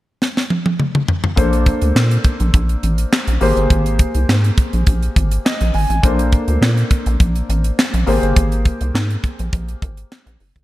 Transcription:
0.22 snare medium
0.37 snare medium
0.50 high tom medium
0.66 high tom medium
0.80 mid tom medium
0.95 mid tom medium
1.08 floor tom loud
1.24 floor tom loud
1.36 1.71 A#1 loud
1.36 3.37 A#3 medium
1.36 3.37 D4 medium
1.36 3.37 A4 medium
1.36 3.37 C5 medium
1.36 kick loud
1.36 closed hi-hat medium
1.53 closed hi-hat soft
1.66 kick loud
1.66 closed hi-hat medium
1.82 1.92 D2 medium
1.82 closed hi-hat medium
1.96 2.18 A#2 loud
1.96 snare loud
1.96 clap medium
2.11 closed hi-hat soft
2.24 kick medium
2.24 closed hi-hat medium
2.40 2.51 A#1 loud
2.40 closed hi-hat soft
2.54 2.76 A#1 loud
2.54 kick loud
2.54 closed hi-hat medium
2.69 closed hi-hat soft
2.83 3.05 A1 medium
2.83 closed hi-hat medium
2.98 closed hi-hat medium
3.13 snare loud
3.13 clap loud
3.27 3.38 A#1 medium
3.27 closed hi-hat medium
3.41 3.53 G#1 loud
3.41 5.70 A#3 medium
3.41 5.70 G4 medium
3.41 5.71 G#4 medium
3.41 5.71 C5 medium
3.41 open hi-hat medium
3.57 3.67 G1 medium
3.57 closed hi-hat soft
3.70 4.04 G#1 loud
3.70 kick loud
3.70 closed hi-hat medium
3.86 closed hi-hat medium
3.99 kick loud
3.99 closed hi-hat medium
4.15 4.25 C2 medium
4.15 closed hi-hat medium
4.29 4.51 G#2 loud
4.29 snare loud
4.29 clap medium
4.44 closed hi-hat soft
4.58 kick loud
4.58 closed hi-hat medium
4.73 4.84 A#1 medium
4.73 closed hi-hat soft
4.87 5.09 A#1 loud
4.87 kick loud
4.87 closed hi-hat medium
5.02 closed hi-hat soft
5.16 5.38 G#1 medium
5.16 kick loud
5.16 closed hi-hat medium
5.31 closed hi-hat medium
5.45 5.72 D#5 medium
5.45 snare loud
5.45 clap medium
5.61 5.71 A#1 loud
5.61 closed hi-hat medium
5.74 5.86 G#1 medium
5.74 6.01 G#5 medium
5.74 open hi-hat medium
5.90 6.00 A1 medium
5.90 closed hi-hat medium
6.03 6.37 A#1 loud
6.03 8.03 A#3 medium
6.03 8.03 D4 medium
6.03 8.03 A4 medium
6.03 8.04 C5 medium
6.03 kick loud
6.03 closed hi-hat medium
6.19 closed hi-hat medium
6.32 kick medium
6.32 closed hi-hat medium
6.48 6.58 D2 medium
6.48 closed hi-hat soft
6.61 6.84 A#2 loud
6.61 snare loud
6.61 clap medium
6.77 closed hi-hat soft
6.91 kick medium
6.91 closed hi-hat medium
7.06 7.17 A#1 loud
7.06 closed hi-hat soft
7.20 7.42 A#1 medium
7.20 kick loud
7.20 closed hi-hat medium
7.36 closed hi-hat soft
7.49 7.71 A1 loud
7.49 closed hi-hat medium
7.64 closed hi-hat medium
7.79 snare loud
7.79 clap medium
7.94 8.04 A#1 loud
7.94 closed hi-hat medium
8.06 8.19 G#1 loud
8.06 10.36 A#3 medium
8.06 10.36 G4 medium
8.06 10.36 G#4 medium
8.06 10.37 C5 medium
8.06 open hi-hat medium
8.23 8.33 G1 medium
8.23 closed hi-hat medium
8.36 8.70 G#1 loud
8.36 kick loud
8.36 closed hi-hat medium
8.52 closed hi-hat soft
8.65 kick loud
8.65 closed hi-hat medium
8.81 8.91 C2 medium
8.81 closed hi-hat medium
8.94 9.17 G#2 loud
8.94 snare loud
8.94 clap medium
9.10 closed hi-hat soft
9.24 kick medium
9.24 closed hi-hat medium
9.39 9.50 A#1 medium
9.39 closed hi-hat soft
9.53 9.75 A#1 loud
9.53 kick loud
9.53 closed hi-hat medium
9.68 closed hi-hat soft
9.82 10.04 G#1 medium
9.82 kick loud
9.82 closed hi-hat medium
9.97 closed hi-hat medium
10.12 snare loud
10.12 clap medium
10.26 10.37 A#1 medium
10.26 closed hi-hat medium
10.40 10.52 F#1 medium
10.40 open hi-hat medium
10.56 10.63 G1 medium
10.56 kick medium
10.56 closed hi-hat medium

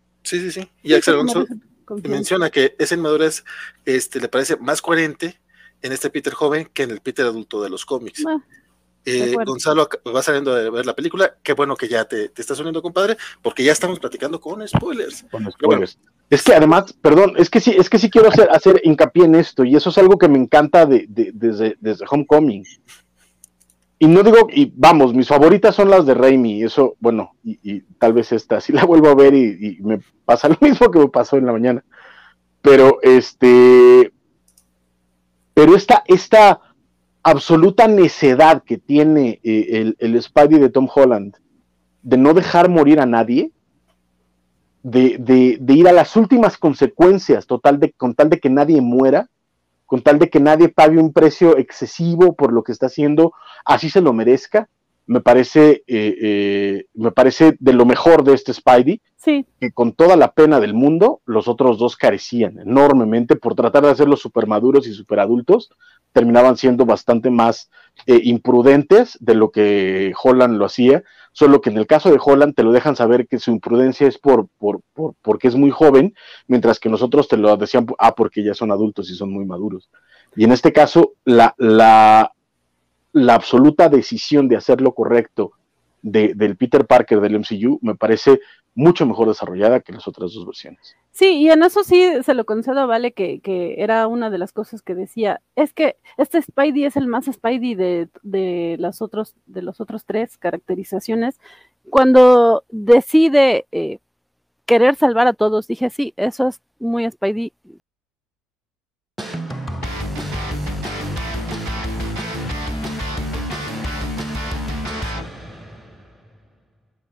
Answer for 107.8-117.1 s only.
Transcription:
109.18 snare medium
109.34 high tom medium
109.50 mid tom medium
109.68 floor tom loud
109.83 109.96 G1 medium
109.83 109.99 G2 medium
109.83 109.99 D3 medium
109.83 110.00 G3 medium
109.83 kick loud
109.83 open hi-hat medium
110.00 110.13 G1 medium
110.00 110.16 G2 medium
110.00 110.16 D3 medium
110.00 kick medium
110.00 open hi-hat medium
110.16 110.29 G1 medium
110.16 110.32 G2 medium
110.16 110.32 D3 medium
110.16 snare loud
110.16 open hi-hat medium
110.34 110.46 G1 medium
110.34 110.49 G2 loud
110.34 110.50 D3 loud
110.34 110.50 G3 loud
110.34 kick medium
110.34 open hi-hat medium
110.51 110.63 G1 medium
110.51 110.66 G2 medium
110.51 110.66 D3 medium
110.51 kick loud
110.51 open hi-hat medium
110.67 110.79 G1 medium
110.67 110.82 G2 medium
110.67 110.83 D3 medium
110.67 kick medium
110.67 open hi-hat medium
110.84 110.97 G1 medium
110.84 110.99 G2 medium
110.84 111.00 D3 loud
110.84 111.00 G3 loud
110.84 snare loud
110.84 open hi-hat medium
111.00 111.13 G1 medium
111.00 111.15 G2 medium
111.00 111.16 D3 medium
111.00 open hi-hat medium
111.17 111.30 A1 medium
111.17 111.33 A2 medium
111.17 111.33 E3 loud
111.17 111.33 A3 loud
111.17 kick loud
111.17 open hi-hat medium
111.34 111.46 A1 medium
111.34 111.49 A2 medium
111.34 111.49 E3 medium
111.34 kick medium
111.34 open hi-hat medium
111.50 111.63 A1 medium
111.50 111.66 A2 medium
111.50 111.66 E3 medium
111.50 snare loud
111.50 open hi-hat medium
111.67 111.79 A1 medium
111.67 111.83 A2 medium
111.67 111.84 E3 loud
111.67 111.83 A3 loud
111.67 kick medium
111.67 open hi-hat medium
111.84 111.96 A1 medium
111.84 111.99 A2 medium
111.84 111.99 E3 medium
111.84 kick loud
111.84 open hi-hat medium
112.00 112.13 A1 medium
112.00 112.15 A2 medium
112.00 112.15 E3 medium
112.00 kick medium
112.00 open hi-hat medium
112.17 112.30 A1 medium
112.17 112.32 A2 loud
112.17 112.33 E3 loud
112.17 112.34 A3 loud
112.17 snare loud
112.17 open hi-hat medium
112.33 112.46 C#2 medium
112.33 112.49 A2 medium
112.33 112.49 E3 medium
112.33 open hi-hat medium
112.49 112.63 D2 medium
112.49 112.66 D3 medium
112.49 112.66 A3 loud
112.49 112.66 D4 loud
112.49 kick loud
112.49 open hi-hat medium
112.67 112.80 D2 loud
112.67 112.82 D3 medium
112.67 112.82 A3 medium
112.67 kick medium
112.67 open hi-hat medium
112.83 112.96 D2 medium
112.83 112.98 D3 medium
112.83 112.99 A3 medium
112.83 snare loud
112.83 open hi-hat medium
112.99 113.13 D2 medium
112.99 113.16 D3 loud
112.99 113.16 A3 loud
112.99 113.16 D4 loud
112.99 kick medium
112.99 open hi-hat medium
113.17 113.30 D2 medium
113.17 113.32 D3 medium
113.17 113.32 A3 medium
113.17 kick loud
113.17 open hi-hat medium
113.33 113.46 D2 medium
113.33 113.49 D3 medium
113.33 113.49 A3 medium
113.33 kick medium
113.33 open hi-hat medium
113.50 113.63 D2 medium
113.50 113.66 D3 medium
113.50 113.66 A3 loud
113.50 113.67 D4 loud
113.50 snare loud
113.50 open hi-hat medium
113.67 113.80 A2 medium
113.67 113.83 D3 medium
113.67 113.83 A3 medium
113.67 open hi-hat medium
113.84 113.97 D2 medium
113.84 114.00 D3 medium
113.84 114.00 A3 medium
113.84 114.01 D4 loud
113.84 kick loud
113.84 open hi-hat medium
114.01 114.14 D2 medium
114.01 114.17 D3 medium
114.01 114.17 A3 medium
114.01 kick medium
114.01 open hi-hat medium
114.17 114.30 D2 medium
114.17 114.34 D3 medium
114.17 114.34 A3 medium
114.17 snare loud
114.17 open hi-hat medium
114.34 114.47 D2 medium
114.34 114.51 D3 medium
114.34 114.52 A3 loud
114.34 114.52 D4 loud
114.34 kick medium
114.34 open hi-hat medium
114.51 114.64 D2 medium
114.51 114.68 D3 medium
114.51 114.68 A3 medium
114.51 kick loud
114.51 open hi-hat medium
114.68 114.80 D2 medium
114.68 114.84 D3 medium
114.68 114.84 A3 medium
114.68 kick medium
114.68 open hi-hat medium
114.85 114.98 D2 medium
114.85 115.01 D3 loud
114.85 115.01 A3 loud
114.85 115.02 D4 loud
114.85 snare medium
115.02 115.18 A1 medium
115.02 115.16 A2 medium
115.02 115.16 E3 loud
115.02 115.16 A3 loud
115.02 kick loud
115.02 crash medium

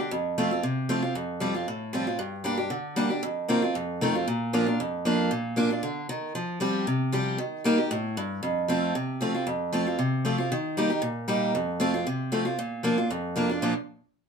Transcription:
0.00 0.11 D4 soft
0.11 0.60 F2 medium
0.38 0.50 F3 medium
0.38 0.50 A3 medium
0.38 0.50 C4 loud
0.38 0.50 F4 medium
0.51 0.63 C4 medium
0.51 0.62 F4 medium
0.63 1.12 C3 medium
0.89 1.02 F3 medium
0.89 1.02 A3 medium
0.89 1.02 C4 medium
0.89 1.01 F4 medium
1.02 1.15 C4 soft
1.02 1.14 F4 medium
1.15 1.64 F2 medium
1.40 1.53 F3 medium
1.40 1.54 G3 medium
1.40 1.54 C4 medium
1.40 1.53 F4 medium
1.55 1.67 C4 medium
1.55 1.66 F4 medium
1.68 2.17 A2 medium
1.93 2.06 F3 medium
1.93 2.06 G3 medium
1.93 2.07 C4 medium
1.93 2.06 F4 medium
2.07 2.19 C4 soft
2.07 2.18 F4 medium
2.19 2.68 G2 medium
2.44 2.57 G3 medium
2.44 2.58 A#3 medium
2.44 2.58 D4 medium
2.44 2.56 G4 loud
2.57 2.70 D4 soft
2.57 2.70 G4 medium
2.70 3.20 D3 medium
2.96 3.10 G3 loud
2.96 3.10 A#3 medium
2.96 3.10 D4 medium
2.96 3.09 G4 medium
3.10 3.23 D4 soft
3.10 3.22 G4 medium
3.23 3.72 F2 medium
3.48 3.62 D#3 medium
3.48 3.62 A#3 medium
3.48 3.62 C4 medium
3.48 3.61 F4 medium
3.62 3.75 C4 medium
3.62 3.74 F4 medium
3.75 4.25 F2 medium
4.01 4.14 D#3 medium
4.01 4.15 A3 medium
4.01 4.15 C4 medium
4.01 4.14 F4 loud
4.15 4.27 C4 soft
4.15 4.27 F4 medium
4.28 4.77 A#2 medium
4.53 4.66 F3 medium
4.53 4.66 A#3 medium
4.53 4.66 D4 medium
4.53 4.65 F4 loud
4.66 4.79 D4 medium
4.66 4.78 F4 medium
4.80 5.29 F2 medium
5.05 5.30 F3 medium
5.05 5.30 A#3 medium
5.05 5.30 D4 medium
5.05 5.30 F4 loud
5.31 5.80 A#2 medium
5.56 5.70 F3 medium
5.56 5.70 A#3 medium
5.56 5.70 D4 medium
5.56 5.69 F4 medium
5.70 5.83 D4 soft
5.70 5.82 F4 medium
5.83 6.08 D3 medium
6.09 6.34 D#3 medium
6.35 6.59 F3 medium
6.60 6.85 F3 medium
6.60 6.85 G3 loud
6.60 6.86 C4 medium
6.60 6.86 G4 loud
6.87 7.36 C3 medium
7.12 7.37 F3 medium
7.12 7.38 G3 medium
7.12 7.38 C4 loud
7.12 7.38 G4 medium
7.38 7.88 D#3 medium
7.64 7.78 G3 medium
7.64 7.78 A#3 loud
7.64 7.78 D#4 loud
7.64 7.77 G4 loud
7.78 7.91 D#4 soft
7.78 7.90 G4 medium
7.91 8.15 A2 medium
8.17 8.42 G2 medium
8.43 8.92 F2 medium
8.68 8.93 F3 medium
8.68 8.94 A3 medium
8.68 8.94 C4 medium
8.68 8.94 F4 medium
8.95 9.44 C3 medium
9.21 9.34 F3 medium
9.21 9.34 A3 medium
9.21 9.34 C4 medium
9.21 9.33 F4 medium
9.35 9.47 C4 soft
9.35 9.46 F4 medium
9.47 9.96 F2 medium
9.73 9.85 F3 medium
9.73 9.86 A3 medium
9.73 9.86 C4 medium
9.73 9.85 F4 loud
9.87 9.99 C4 soft
9.87 9.98 F4 medium
9.99 10.48 C3 medium
10.25 10.37 F3 medium
10.25 10.38 A3 medium
10.25 10.38 C4 medium
10.25 10.37 F4 medium
10.38 10.51 C4 soft
10.38 10.50 F4 medium
10.52 11.00 D#3 loud
10.77 10.90 G3 medium
10.77 10.90 A#3 medium
10.77 10.90 D#4 medium
10.77 10.89 G4 medium
10.90 11.03 D#4 medium
10.90 11.02 G4 medium
11.02 11.51 A#2 medium
11.28 11.53 G3 medium
11.28 11.53 A#3 medium
11.28 11.53 D#4 medium
11.28 11.53 G4 loud
11.55 12.04 F2 medium
11.80 11.93 F3 medium
11.80 11.93 A3 medium
11.80 11.93 C4 loud
11.80 11.93 F4 loud
11.94 12.06 C4 medium
11.94 12.06 F4 medium
12.07 12.56 C3 medium
12.32 12.45 F3 medium
12.32 12.45 A3 medium
12.32 12.45 C4 medium
12.32 12.44 F4 medium
12.45 12.58 C4 medium
12.45 12.57 F4 medium
12.59 13.08 A#2 medium
12.83 12.97 F3 medium
12.83 12.97 A#3 medium
12.83 12.97 D4 medium
12.83 12.97 F4 medium
12.98 13.10 D4 soft
12.98 13.09 F4 medium
13.10 13.60 F2 medium
13.36 13.49 F3 medium
13.36 13.49 A#3 medium
13.36 13.49 D4 medium
13.36 13.48 F4 medium
13.49 13.62 D4 medium
13.49 13.61 F4 medium
13.62 13.73 A#2 medium
13.62 13.73 F3 medium
13.62 13.73 A#3 medium
13.62 13.73 D4 medium
13.62 13.73 F4 medium

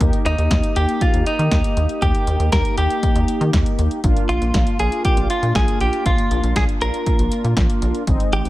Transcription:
0.00 0.10 D#2 loud
0.00 4.00 A#3 medium
0.00 4.00 D#4 medium
0.00 4.00 G4 medium
0.00 kick loud
0.00 closed hi-hat medium
0.13 closed hi-hat soft
0.26 0.36 D#2 loud
0.26 0.78 D#4 medium
0.26 closed hi-hat medium
0.38 0.48 D#2 medium
0.38 closed hi-hat medium
0.51 0.61 D#2 loud
0.51 kick loud
0.51 snare loud
0.51 closed hi-hat medium
0.64 closed hi-hat medium
0.76 0.86 D#2 loud
0.76 1.02 G4 medium
0.76 closed hi-hat medium
0.89 closed hi-hat soft
1.01 1.26 F4 medium
1.01 kick loud
1.01 closed hi-hat medium
1.14 1.24 D#2 loud
1.14 closed hi-hat medium
1.26 2.05 D#4 medium
1.26 closed hi-hat medium
1.39 1.49 D#3 loud
1.39 closed hi-hat soft
1.51 1.62 D#2 loud
1.51 kick loud
1.51 snare loud
1.51 closed hi-hat medium
1.64 closed hi-hat medium
1.77 1.87 D#2 loud
1.77 closed hi-hat medium
1.89 closed hi-hat soft
2.02 2.12 D#2 loud
2.02 2.52 G4 loud
2.02 kick loud
2.02 closed hi-hat medium
2.15 closed hi-hat soft
2.27 2.37 D#2 loud
2.27 closed hi-hat medium
2.40 2.50 D#2 loud
2.40 closed hi-hat medium
2.52 2.62 D#2 medium
2.52 2.76 A#4 medium
2.52 kick loud
2.52 snare loud
2.52 closed hi-hat medium
2.65 closed hi-hat medium
2.78 2.88 D#2 loud
2.78 3.49 G4 medium
2.78 closed hi-hat medium
2.90 closed hi-hat soft
3.03 kick loud
3.03 closed hi-hat medium
3.16 3.25 D#2 loud
3.16 closed hi-hat medium
3.28 closed hi-hat medium
3.41 3.51 D#3 loud
3.41 closed hi-hat soft
3.53 3.63 D#2 loud
3.53 kick loud
3.53 snare loud
3.53 closed hi-hat medium
3.66 closed hi-hat medium
3.79 3.89 D#2 loud
3.79 closed hi-hat medium
3.91 closed hi-hat soft
4.04 4.14 A#1 loud
4.04 8.03 A#3 medium
4.04 8.03 D4 medium
4.04 8.03 F4 medium
4.04 kick loud
4.04 closed hi-hat medium
4.17 closed hi-hat soft
4.29 4.39 A#1 loud
4.29 4.79 F4 medium
4.29 closed hi-hat medium
4.42 4.52 A#1 medium
4.42 closed hi-hat medium
4.54 4.64 A#1 loud
4.54 kick loud
4.54 snare loud
4.54 closed hi-hat medium
4.67 closed hi-hat medium
4.79 4.89 A#1 loud
4.79 5.03 G#4 medium
4.79 closed hi-hat medium
4.92 closed hi-hat medium
5.05 5.30 G4 medium
5.05 kick loud
5.05 closed hi-hat medium
5.17 5.27 A#1 loud
5.17 closed hi-hat medium
5.30 5.55 F4 medium
5.30 closed hi-hat medium
5.43 5.52 A#2 loud
5.43 closed hi-hat soft
5.55 5.65 A#1 loud
5.55 5.81 G#4 medium
5.55 kick loud
5.55 snare loud
5.55 closed hi-hat medium
5.68 closed hi-hat medium
5.80 5.90 A#1 medium
5.80 6.06 G4 medium
5.80 closed hi-hat medium
5.93 closed hi-hat soft
6.06 6.16 A#1 loud
6.06 6.56 F4 medium
6.06 kick loud
6.06 closed hi-hat medium
6.18 closed hi-hat soft
6.31 6.41 A#1 loud
6.31 closed hi-hat medium
6.43 6.53 A#1 loud
6.43 closed hi-hat medium
6.56 6.66 A#1 loud
6.56 6.63 G#4 medium
6.56 kick loud
6.56 snare loud
6.56 closed hi-hat medium
6.69 closed hi-hat medium
6.81 6.91 A#1 medium
6.81 7.53 A#4 loud
6.81 closed hi-hat medium
6.94 closed hi-hat soft
7.06 kick loud
7.06 closed hi-hat medium
7.19 7.29 A#1 medium
7.19 closed hi-hat medium
7.32 closed hi-hat medium
7.44 7.54 A#2 loud
7.44 closed hi-hat soft
7.57 7.67 A#1 loud
7.57 kick loud
7.57 snare loud
7.57 closed hi-hat medium
7.70 closed hi-hat medium
7.82 7.92 A#1 loud
7.82 closed hi-hat medium
7.95 closed hi-hat soft
8.07 8.17 G#1 loud
8.07 8.49 G#3 medium
8.07 8.49 C4 medium
8.07 8.49 D#4 medium
8.07 kick loud
8.07 closed hi-hat medium
8.20 closed hi-hat soft
8.32 8.42 G#1 loud
8.32 8.49 G4 loud
8.32 closed hi-hat medium
8.45 8.49 G#1 medium
8.45 closed hi-hat medium

